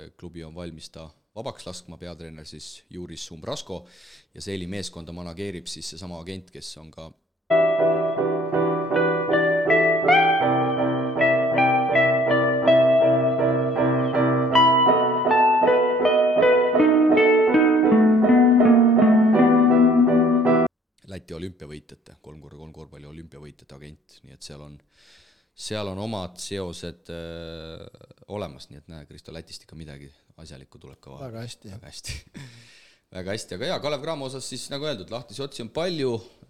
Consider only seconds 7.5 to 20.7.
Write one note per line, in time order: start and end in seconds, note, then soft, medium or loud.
7.50 7.69 E3 medium
7.50 7.70 D4 soft
7.50 7.69 F#4 soft
7.50 7.70 G4 medium
7.50 7.70 B4 medium
7.50 8.16 E5 medium
7.78 8.07 E3 medium
7.78 8.06 D4 soft
7.78 8.07 F#4 soft
7.78 8.07 G4 soft
7.78 8.07 B4 medium
8.16 8.44 E3 medium
8.16 8.45 D4 soft
8.16 8.45 F#4 medium
8.16 8.45 G4 soft
8.16 8.45 B4 medium
8.52 8.81 E3 medium
8.52 8.81 D4 medium
8.52 8.81 F#4 medium
8.52 8.81 G4 medium
8.52 8.82 B4 medium
8.90 9.19 E3 medium
8.90 9.19 D4 medium
8.90 9.19 F#4 medium
8.90 9.19 G4 medium
8.90 9.19 B4 medium
8.96 9.30 B4 medium
9.28 9.56 E3 medium
9.28 9.56 D4 soft
9.28 9.56 F#4 soft
9.28 9.57 G4 soft
9.28 9.57 D5 medium
9.33 9.67 D5 medium
9.65 9.93 E3 medium
9.65 9.94 D4 medium
9.65 9.94 F#4 soft
9.65 9.94 G4 soft
9.65 9.94 A4 medium
9.70 10.04 E5 medium
10.02 10.30 E3 medium
10.02 10.31 D4 medium
10.02 10.31 F#4 soft
10.02 10.31 G4 soft
10.02 10.31 A4 medium
10.08 11.14 G5 loud
10.40 10.68 C3 medium
10.40 10.68 E4 medium
10.40 10.69 A#4 medium
10.40 10.69 D5 medium
10.77 11.05 C3 medium
10.77 11.05 E4 medium
10.77 11.06 A#4 medium
10.77 11.06 D5 medium
11.15 11.43 C3 medium
11.15 11.43 E4 soft
11.15 11.44 A#4 medium
11.15 11.44 D5 medium
11.21 11.54 E5 medium
11.51 11.79 C3 medium
11.51 11.80 E4 soft
11.51 11.80 A#4 soft
11.51 11.81 D5 medium
11.58 11.91 G5 medium
11.88 12.17 C3 medium
11.88 12.17 E4 soft
11.88 12.17 A#4 soft
11.88 12.18 D5 medium
11.95 12.29 E5 medium
12.26 12.54 C3 medium
12.26 12.54 E4 soft
12.26 12.55 A#4 medium
12.26 12.55 D5 medium
12.31 12.65 D5 medium
12.62 12.91 C3 medium
12.62 12.91 E4 medium
12.62 12.92 A#4 medium
12.62 12.92 D5 medium
12.68 14.11 E5 medium
13.00 13.29 C3 medium
13.00 13.29 E4 soft
13.00 13.29 A#4 medium
13.00 13.30 D5 medium
13.38 13.66 C3 medium
13.38 13.66 E4 medium
13.38 13.67 A#4 medium
13.38 13.67 D5 medium
13.75 14.04 C3 medium
13.75 14.04 E4 medium
13.75 14.04 A#4 medium
13.75 14.04 D5 medium
14.13 14.41 C3 medium
14.13 14.41 E4 medium
14.13 14.42 A#4 medium
14.13 14.42 D5 medium
14.50 14.78 C3 medium
14.50 14.79 E4 medium
14.50 14.79 A#4 medium
14.50 14.79 E5 medium
14.55 15.25 B5 loud
14.86 15.15 B3 medium
14.86 15.15 F#4 medium
14.86 15.16 A4 medium
14.86 15.16 D#5 medium
15.25 15.53 B3 medium
15.25 15.53 F#4 soft
15.25 15.53 A4 soft
15.25 15.53 D#5 medium
15.31 15.64 A5 medium
15.61 15.90 B3 medium
15.61 15.90 F#4 medium
15.61 15.90 A4 medium
15.61 15.90 D#5 medium
15.67 16.01 B4 medium
16.00 16.27 B3 medium
16.00 16.28 F#4 medium
16.00 16.28 A4 medium
16.00 16.28 B4 medium
16.05 16.38 D#5 medium
16.36 16.64 B3 medium
16.36 16.65 F#4 medium
16.36 16.65 A4 medium
16.36 16.65 D#5 medium
16.42 16.76 B4 medium
16.73 17.01 B3 medium
16.73 17.02 F#4 medium
16.73 17.02 A4 medium
16.73 17.02 D#5 medium
16.80 17.13 D#4 medium
17.09 17.38 B3 medium
17.09 17.38 F#4 medium
17.09 17.39 A4 medium
17.09 17.39 D#5 medium
17.17 17.50 A4 loud
17.47 17.76 B3 medium
17.47 17.76 F#4 medium
17.47 17.76 A4 medium
17.47 17.77 B4 medium
17.54 17.87 D#4 medium
17.83 18.12 B3 medium
17.83 18.13 F#4 medium
17.83 18.13 A4 medium
17.83 18.13 B4 medium
17.92 18.25 A3 medium
18.22 18.50 B3 medium
18.22 18.51 F#4 soft
18.22 18.51 A4 medium
18.22 18.51 D#5 medium
18.29 18.62 B3 medium
18.58 18.87 B3 medium
18.58 18.88 F#4 medium
18.58 18.88 A4 medium
18.58 18.88 D#5 medium
18.65 18.99 A#3 medium
18.96 19.25 B3 medium
18.96 19.25 F#4 medium
18.96 19.25 A4 medium
18.96 19.26 D#5 medium
19.02 19.36 A3 loud
19.33 19.61 E3 medium
19.33 19.62 F#4 medium
19.33 19.62 G4 medium
19.33 19.62 B4 medium
19.33 19.62 D5 medium
19.39 20.67 B3 medium
19.69 19.98 E3 medium
19.69 19.98 F#4 medium
19.69 19.99 G4 medium
19.69 19.99 B4 medium
19.69 19.99 E5 medium
20.06 20.35 E3 medium
20.06 20.36 F#4 medium
20.06 20.36 G4 medium
20.06 20.36 B4 medium
20.06 20.36 D5 medium
20.45 20.67 E3 medium
20.45 20.67 F#4 medium
20.45 20.67 G4 medium
20.45 20.67 B4 medium
20.45 20.67 E5 medium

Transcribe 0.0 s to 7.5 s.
klubi on valmis ta vabaks laskma, peatreener siis Juris Umbrasko ja Seeli meeskonda manageerib siis seesama agent, kes on ka